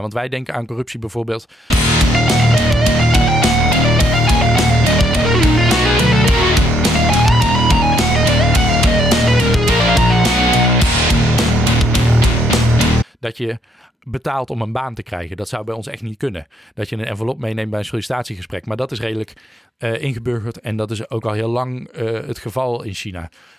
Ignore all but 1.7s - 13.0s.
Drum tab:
CC |x---------------|----------------|----------------|----------------|
RD |--x-x-x-x-x-x-x-|x-x-x-x-x-x-x-x-|x-x-x-x-x-x-x-x-|x-x-x-x-x-x-x-x-|
SD |----o-------o---|----o-------o---|----o-------o---|----o-------o---|
BD |o-o----oo-o-----|o-o----oo-o-----|o-o----oo-o-----|o-o----oo-o-----|

CC |x---------------|
RD |--x-x-x-x-x-x-x-|
SD |----o-------o---|
BD |o-o----oo-o-----|